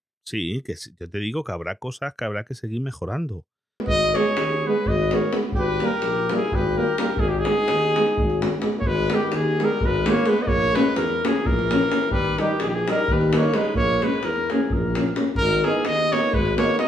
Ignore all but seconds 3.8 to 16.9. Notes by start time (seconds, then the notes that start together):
3.85 G#1 B4 D#5, davul low
4.14 G#3 B3 G#4 C#5, davul high
4.27 davul high
4.36 D#2, davul high
4.51 davul high
4.65 G#3 B3 G#4 B4
4.86 G#1 B4 D#5, davul low
5.11 G#3 B3 A#4 C#5, davul high
5.33 G#3 B3, davul high
5.43 davul high
5.52 G#1 G4, davul low
5.58 B4
5.80 G3 A#3 G4, davul high
5.86 A#4
5.92 davul high
6.02 A#1, davul high
6.16 davul high
6.29 G3 A#3 E4, davul high
6.36 G#4
6.52 G#1 G4 B4, davul low
6.77 G3 A#3 G4 A#4
6.98 G3 A#3 G4 A#4, davul high
7.08 davul high
7.17 G#1 D#4 G#4, davul low
7.27 D#4 G4
7.37 D#4 G#4
7.45 G#3 B3, davul high
7.68 D#2, davul high
7.82 davul high
7.96 G#3 B3, davul high
8.07 davul high
8.17 G#1, davul low
8.30 davul high
8.42 G#3 B3, davul high
8.52 davul high
8.62 G#3 B3, davul high
8.72 davul high
8.78 A#3 C#5, davul low
8.84 G#1 G#3 B4
8.95 davul high
9.10 D#3 G#3 B3, davul high
9.14 G4
9.32 D#2 D#3, davul high
9.36 G#4
9.60 G3 G#3 B3, davul high
9.64 A#4
9.81 G#1 G#3, davul low
9.86 B4
9.94 davul high
10.06 G#3 A#3 B3, davul high
10.10 C#5
10.17 davul high
10.26 G#3 B3 B4, davul high
10.36 davul high
10.40 B3 D#5
10.46 A#1 A#3 C#5, davul low
10.62 davul high
10.73 G#3 A#3 C#4 B4, davul high
10.95 E2 E3 A#4, davul high
11.23 E3 A#3 C#4 G#4, davul high
11.44 A#1 E3 A#4, davul low
11.59 davul high
11.70 A#3 C#4, davul high
11.92 A#3 C#4, davul high
12.01 davul high
12.10 D#2 G3 B4, davul low
12.25 davul high
12.38 D#3 G3 D#4 G4, davul high
12.60 A#1 D#3 G#4, davul high
12.65 D#3 G4
12.74 E3 G#4
12.88 G3 D#4 A#4, davul high
13.08 D#2 G3, davul low
13.12 B4
13.21 davul high
13.33 G3 A#3 D#4, davul high
13.38 C#5
13.44 davul high
13.53 G3 G#3 D#4 B4, davul high
13.65 davul high
13.74 A#1 A#3 C#5, davul low
13.89 davul high
14.00 G#3 A#3 C#4 B4, davul high
14.23 E2 E3 A#4, davul high
14.36 davul high
14.50 E3 A#3 C#4 G#4, davul high
14.70 A#1 E3 A#4, davul low
14.95 A#3 C#4, davul high
15.06 davul high
15.16 A#3 C#4, davul high
15.26 davul high
15.35 G#1 D#3 A#4, davul low
15.51 davul high
15.64 E3 B3 D#4 G#4, davul high
15.83 D#2 B3 D#5, davul high
16.12 A#3 B3 D#4 C#5, davul high
16.32 G#1 G#3 B4, davul low
16.45 davul high
16.56 A#3 B3 D#4 C#5, davul high
16.69 davul high
16.77 B3 D#4 D#5, davul high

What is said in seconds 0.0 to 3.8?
Sí, que yo te digo que habrá cosas que habrá que seguir mejorando.